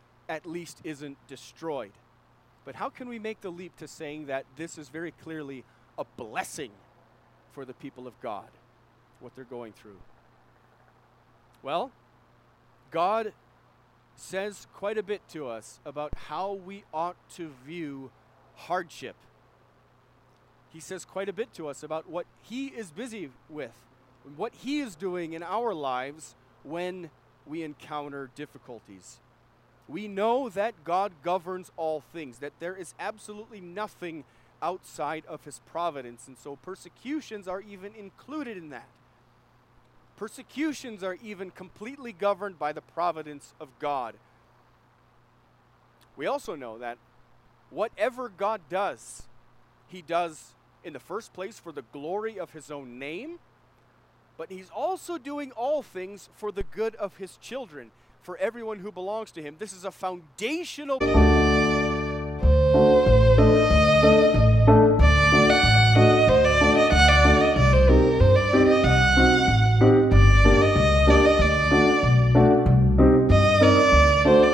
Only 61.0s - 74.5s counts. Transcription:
Already playing: upright bass G1, upright piano A#3 D4 G4
61.08 violin D#5
61.14 upright bass D2, upright piano A3 D4 F#4, violin D5
62.42 upright bass D2, violin C5
62.74 upright piano A3 D4 F#4
63.06 upright bass A1
63.38 upright piano A3 D4 A4, violin D#5
63.70 upright bass D2
64.02 upright piano A3 D4 A4
64.34 upright bass A1
64.67 upright piano A3 D4 A4
64.99 upright bass D2, violin D5
65.32 upright piano A3 D4 F#4
65.50 violin F#5
65.63 upright bass A1
65.96 upright piano A3 D4 F#4, violin D#5
66.27 upright bass D2, violin C5
66.45 violin D5
66.61 upright piano A3 D4 F#4
66.78 violin D#5
66.92 upright bass D2, violin F#5
67.08 violin D5
67.24 upright piano A3 D4 F#4
67.40 violin D#5
67.56 upright bass C2, violin D5
67.73 violin C5
67.89 upright piano C4 D#4 G4, violin A#4
68.20 upright bass G2, violin C5
68.35 violin D5
68.53 upright piano C4 D#4 G4
68.67 violin D#5
68.83 upright bass C2, violin F#5
69.16 upright piano C4 D#4 F#4
69.48 upright bass A1
69.81 upright piano C4 D#4 G4
70.12 upright bass G1, violin D5
70.45 upright piano A#3 D4 G4
70.62 violin D#5
70.76 upright bass C#2
71.07 upright piano A#3 D4 G4, violin D5
71.25 violin D#5
71.39 upright bass D2, violin D5
71.71 upright piano A3 D4 F#4
72.03 upright bass B1
72.35 upright piano A3 D4 F#4
72.66 upright bass C2
72.98 upright piano C4 D#4 G4
73.30 upright bass G2, violin D#5
73.61 upright piano C4 D#4 A#4, violin D5
73.92 upright bass D2
74.25 upright piano A3 D4 F#4, violin C5
74.43 violin D5

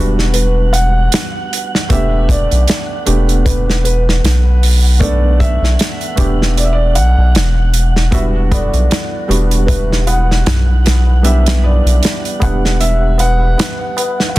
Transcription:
Already playing: sub bass E1, felt piano G3 B3 D4 F#4 G4 B4, synth texture F#5
0.19 snare
0.34 felt piano B4, closed hi-hat
0.73 felt piano F#5, closed hi-hat
1.12 snare, closed hi-hat
1.53 closed hi-hat
1.75 snare
1.89 sub bass E1, felt piano A3 B3 D4 G4 E5, kick, closed hi-hat
2.29 felt piano D5, kick, closed hi-hat
2.51 sub bass B1, closed hi-hat
2.68 snare, closed hi-hat
3.06 sub bass E1, felt piano A3 B3 D4 G4, closed hi-hat
3.29 closed hi-hat
3.45 felt piano B4, kick, closed hi-hat
3.70 snare
3.84 felt piano B4, closed hi-hat
4.09 snare
4.23 sub bass B1, snare, closed hi-hat
4.63 open hi-hat
4.99 felt piano A3 B3 D4 A4 D5, kick, closed hi-hat
5.40 felt piano E5, kick, closed hi-hat
5.62 sub bass B1, snare
5.79 snare, closed hi-hat
6.01 closed hi-hat
6.15 sub bass E1, felt piano A3 B3 D4 G4, kick, closed hi-hat
6.42 snare
6.57 felt piano D5, closed hi-hat
6.64 felt piano E5
6.73 felt piano D5
6.95 sub bass B1, felt piano F#5, closed hi-hat
7.18 sub bass B1
7.34 sub bass E1, snare, closed hi-hat
7.74 closed hi-hat
7.96 snare
8.11 sub bass E1, felt piano G3 B3 D4 F#4 E5, music box E4, kick, closed hi-hat, tabla na
8.51 music box A4, felt piano D5, kick, closed hi-hat, tabla na, tabla ge
8.72 sub bass B1, closed hi-hat, tabla na
8.89 music box E4, snare, closed hi-hat, tabla na
9.28 sub bass E1, felt piano G3 B3 D4 F#4, music box G4, closed hi-hat, tabla na
9.50 closed hi-hat, tabla na
9.67 felt piano B4, music box E5, kick, closed hi-hat, tabla na
9.90 snare, tabla na
10.07 music box E4, felt piano F#5, closed hi-hat, tabla na
10.29 snare, tabla na
10.46 sub bass B1, music box D4, snare, closed hi-hat, tabla na, tabla ge
10.68 tabla na
10.84 music box E4, snare, closed hi-hat, tabla na
11.07 tabla na
11.22 felt piano G3 B3 D4 G4 E5, music box E4, closed hi-hat, tabla na
11.46 snare, closed hi-hat
11.63 music box E4, felt piano D5, tabla na, tabla ge
11.85 sub bass B1, closed hi-hat, tabla na
12.02 music box D4, snare, closed hi-hat, tabla na
12.25 closed hi-hat
12.40 sub bass E1, felt piano G3 B3 D4 F#5, music box G4, kick, closed hi-hat, tabla na
12.62 snare, tabla na
12.80 music box E5, felt piano E5, closed hi-hat, tabla na
13.01 tabla na
13.18 music box B4, felt piano F#5, closed hi-hat, tabla na
13.40 tabla na
13.58 music box D4, snare, closed hi-hat, tabla na
13.79 tabla na
13.97 music box B4, closed hi-hat, tabla na
14.19 snare, tabla na
14.29 felt piano F#5
14.35 tabla na

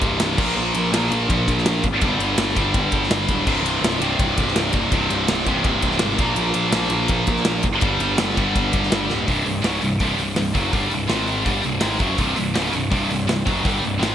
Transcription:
Already playing: distorted electric guitar C2 G2 C3
0.01 picked electric bass C1, kick, ride
0.20 picked electric bass C1, snare, ride
0.37 picked electric bass A#1, distorted electric guitar A#2 F3 A#3, kick, crash
0.56 picked electric bass A#1
0.74 picked electric bass A#1, ride
0.92 picked electric bass A#1, distorted electric guitar A#2 F3 A#3, snare, ride
1.04 snare
1.12 picked electric bass A#1, ride
1.29 picked electric bass A#1, kick, ride
1.48 picked electric bass A#1, kick, ride
1.58 snare
1.66 picked electric bass A#1, snare, ride
1.83 picked electric bass G#1, kick, ride
2.01 picked electric bass G1, distorted electric guitar G2 D3 G3, kick, ride
2.19 picked electric bass G1, ride
2.37 picked electric bass G1, snare, ride
2.48 snare
2.55 picked electric bass G1, distorted electric guitar G2 D3 G3, kick, ride
2.74 picked electric bass G1, kick, ride
2.92 picked electric bass G1, kick, ride
3.03 snare
3.10 picked electric bass G1, snare, ride
3.28 picked electric bass D1, kick, ride
3.46 picked electric bass C1, distorted electric guitar C2 G2 C3, kick, crash
3.63 picked electric bass C1, ride
3.81 picked electric bass C1, snare, ride
3.94 snare
4.00 picked electric bass C1, distorted electric guitar C2 G2 C3, ride
4.19 picked electric bass C1, kick, ride
4.37 picked electric bass C1, kick, ride
4.48 snare
4.55 picked electric bass C1, snare, ride
4.73 picked electric bass C1, kick, ride
4.92 picked electric bass C1, distorted electric guitar C2 G2 C3, kick, ride
5.10 picked electric bass C1, ride
5.28 picked electric bass C1, snare, ride
5.38 snare
5.46 picked electric bass C1, distorted electric guitar C2 G2 C3, kick, ride
5.64 picked electric bass C1, kick, ride
5.82 picked electric bass C1, kick, ride
5.91 snare
5.99 picked electric bass G#1, snare, ride
6.18 picked electric bass A#1, distorted electric guitar A#2 F3 A#3, kick, ride
6.35 picked electric bass A#1, ride
6.54 picked electric bass A#1, ride
6.71 picked electric bass A#1, distorted electric guitar A#2 F3, snare, ride
6.76 distorted electric guitar A#3
6.82 snare
6.90 picked electric bass A#1, ride
7.08 picked electric bass A#1, kick, ride
7.27 picked electric bass A#1, kick, ride
7.36 snare
7.45 picked electric bass A#1, snare, ride
7.63 picked electric bass F#1, kick, ride
7.80 picked electric bass G1, distorted electric guitar G2 D3 G3, kick, ride
8.00 picked electric bass G1, ride
8.18 picked electric bass G1, snare, ride
8.35 picked electric bass G1, distorted electric guitar G2 D3 G3, kick, ride
8.56 picked electric bass G1, kick, ride
8.73 picked electric bass G1, kick, ride
8.83 snare
8.91 picked electric bass G1, snare, ride
9.09 picked electric bass D1, snare
9.27 picked electric bass C1, distorted electric guitar C2 G2 C3, kick, open hi-hat
9.45 picked electric bass C1, distorted electric guitar C2 G2, open hi-hat
9.62 picked electric bass C#1, distorted electric guitar C#2 G#2 C#3, snare, open hi-hat
9.73 snare
9.82 picked electric bass C1, distorted electric guitar C2 G2, open hi-hat
9.99 picked electric bass C1, distorted electric guitar C2 G2 C3, kick, open hi-hat
10.17 picked electric bass C1, distorted electric guitar C2 G2, open hi-hat
10.36 picked electric bass C1, distorted electric guitar C2 G2, snare, open hi-hat
10.54 picked electric bass F#1, distorted electric guitar F#2 C#3 F#3, kick, open hi-hat
10.72 picked electric bass G1, distorted electric guitar G2 D3 G3, kick, open hi-hat
10.89 picked electric bass C1, distorted electric guitar C2 G2, open hi-hat
11.07 picked electric bass G#1, distorted electric guitar G#2 D#3 G#3, snare, open hi-hat
11.28 open hi-hat
11.43 picked electric bass G1, distorted electric guitar G2 D3 G3, kick, open hi-hat
11.62 picked electric bass C1, distorted electric guitar C2 G2, open hi-hat
11.80 picked electric bass G#1, distorted electric guitar G#2 D#3 G#3, snare, open hi-hat
11.99 picked electric bass F#1, distorted electric guitar F#2 C#3 F#3, kick, open hi-hat
12.18 picked electric bass C1, distorted electric guitar C2 G2 C3, kick, open hi-hat
12.36 picked electric bass C1, distorted electric guitar C2 G2, open hi-hat
12.54 picked electric bass C#1, distorted electric guitar C#2 G#2 C#3, snare, open hi-hat
12.66 snare
12.72 picked electric bass C1, distorted electric guitar C2 G2, open hi-hat
12.91 picked electric bass C1, distorted electric guitar C2 G2 C3, kick, open hi-hat
13.09 picked electric bass C1, distorted electric guitar C2 G2, open hi-hat
13.27 picked electric bass C1, distorted electric guitar C2 G2, snare, open hi-hat
13.46 picked electric bass F#1, distorted electric guitar F#2 C#3 F#3, kick, open hi-hat
13.64 picked electric bass G1, distorted electric guitar G2 D3 G3, kick, open hi-hat
13.81 picked electric bass C1, distorted electric guitar C2 G2, open hi-hat
13.99 picked electric bass G#1, distorted electric guitar G#2 D#3 G#3, snare, open hi-hat

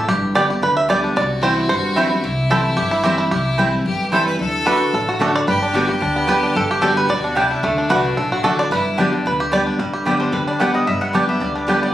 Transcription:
0.08 upright bass G1, steel-string acoustic guitar G2, five-string banjo G4
0.35 steel-string acoustic guitar D3 G3 B3 G4, mandolin B3 G4 D5 G5, five-string banjo D5
0.50 steel-string acoustic guitar B3 G4, five-string banjo G4
0.62 upright bass D2, steel-string acoustic guitar D3, five-string banjo B4
0.77 five-string banjo E5
0.89 steel-string acoustic guitar D3 G3 B3 G4, mandolin B3 G4 D5 G5, five-string banjo D5
1.04 five-string banjo D4
1.16 upright bass C2, steel-string acoustic guitar C3, fiddle F#4, five-string banjo D5
1.42 steel-string acoustic guitar E3 G3 C4 E4, mandolin C4 E4 C5 G5, five-string banjo C5
1.69 upright bass G1, steel-string acoustic guitar G2, five-string banjo C5
1.96 steel-string acoustic guitar E3 G3 C4 E4, mandolin C4 E4 C5 G5, five-string banjo E4
2.11 steel-string acoustic guitar C4 E4
2.23 upright bass C2, steel-string acoustic guitar C3, fiddle E4
2.50 steel-string acoustic guitar E3 G3 C4 E4, mandolin C4 E4 C5 G5, five-string banjo A4
2.77 upright bass G1, steel-string acoustic guitar G2, five-string banjo G4
2.91 five-string banjo E4
3.03 steel-string acoustic guitar E3 G3 C4 E4, mandolin C4 E4 C5 G5, five-string banjo G4
3.18 five-string banjo E4
3.31 upright bass C2, steel-string acoustic guitar C3, fiddle E4, five-string banjo G4
3.58 steel-string acoustic guitar E3 G3 C4 E4, mandolin C4 E4 C5 G5
3.85 upright bass G1, steel-string acoustic guitar G2, fiddle G4
4.12 steel-string acoustic guitar E3 G3 C4 E4, mandolin C4 E4 C5 G5, fiddle A4
4.27 fiddle B4
4.39 upright bass D2, steel-string acoustic guitar D3, fiddle A4
4.65 steel-string acoustic guitar D3 A3 D4 F#4, mandolin A3 F#4 D5 F#5, five-string banjo B4
4.94 upright bass A1, steel-string acoustic guitar A2, five-string banjo A4
5.09 five-string banjo F#4
5.19 steel-string acoustic guitar D3 A3 D4 F#4, mandolin A3 F#4 D5 F#5, five-string banjo A4
5.36 five-string banjo D5
5.47 upright bass G1, steel-string acoustic guitar G2, fiddle G4, five-string banjo B4
5.62 five-string banjo D4
5.73 steel-string acoustic guitar D3 G3 B3 G4, five-string banjo G3, mandolin B3 G4 D5 G5, fiddle F#4
5.88 steel-string acoustic guitar B3 G4, fiddle G4, five-string banjo G4
6.00 upright bass D2, steel-string acoustic guitar D3, five-string banjo D4
6.16 five-string banjo B3
6.27 steel-string acoustic guitar D3 G3 B3 G4, mandolin B3 G4 D5 G5, five-string banjo B4
6.43 five-string banjo D4
6.55 upright bass G1, steel-string acoustic guitar G2, five-string banjo A4
6.71 five-string banjo G4
6.81 steel-string acoustic guitar D3 G3 B3 G4, mandolin B3 G4 D5 G5, fiddle F#4, five-string banjo A4
6.97 five-string banjo B4
7.09 upright bass D2, steel-string acoustic guitar B2, five-string banjo D5
7.24 five-string banjo D4
7.35 steel-string acoustic guitar C3, five-string banjo G3, mandolin B3 G4 D5 G5, fiddle E4
7.51 five-string banjo D4
7.63 upright bass D2, steel-string acoustic guitar D3, five-string banjo A3, fiddle D4
7.78 five-string banjo D4
7.89 upright bass C2, steel-string acoustic guitar D3 A3 D4 F#4, mandolin A3 F#4 D5 F#5, five-string banjo B4
8.05 five-string banjo D3, steel-string acoustic guitar D4 F#4
8.17 upright bass B1, steel-string acoustic guitar A2, five-string banjo A4
8.32 five-string banjo F#4
8.43 upright bass A1, steel-string acoustic guitar D3 A3 D4 F#4, mandolin A3 F#4 D5 F#5, five-string banjo A4
8.59 five-string banjo D5
8.71 upright bass G1, steel-string acoustic guitar G2, fiddle E4, five-string banjo B4
8.98 steel-string acoustic guitar D3 G3 B3 G4, mandolin B3 G4 D5 G5, fiddle D4, five-string banjo D4
9.12 five-string banjo D3, steel-string acoustic guitar B3 G4
9.25 upright bass D2, steel-string acoustic guitar D3, five-string banjo B4
9.40 five-string banjo G4
9.51 steel-string acoustic guitar D3 G3 B3 G4, mandolin B3 G4 D5 G5, five-string banjo D5
9.67 five-string banjo D4
9.79 upright bass G1, steel-string acoustic guitar G2, five-string banjo G3
9.93 five-string banjo G4
10.05 steel-string acoustic guitar D3 G3 B3 G4, five-string banjo G3, mandolin B3 G4 D5 G5
10.20 five-string banjo D4, mandolin C5
10.32 upright bass D2, steel-string acoustic guitar D3, five-string banjo G3, mandolin B4
10.48 five-string banjo D4, mandolin D5
10.60 steel-string acoustic guitar D3 G3 B3 G4, mandolin B3 G4 D5 F#5 G5, five-string banjo B3
10.74 five-string banjo G3, mandolin D#5
10.87 upright bass G1, steel-string acoustic guitar G2, five-string banjo G3, mandolin E5
11.01 five-string banjo B3, mandolin F#5
11.13 steel-string acoustic guitar D3 G3 B3 G4, mandolin B3 G4 D5 G5, five-string banjo D4
11.27 five-string banjo B3, steel-string acoustic guitar B3 G4, mandolin E5
11.40 upright bass D2, steel-string acoustic guitar D3, five-string banjo G3, mandolin D5
11.55 five-string banjo D4, mandolin G4
11.67 steel-string acoustic guitar D3 G3 B3 G4, five-string banjo D3, mandolin B3 G4 B4 D5 G5
11.83 five-string banjo B3, mandolin D5

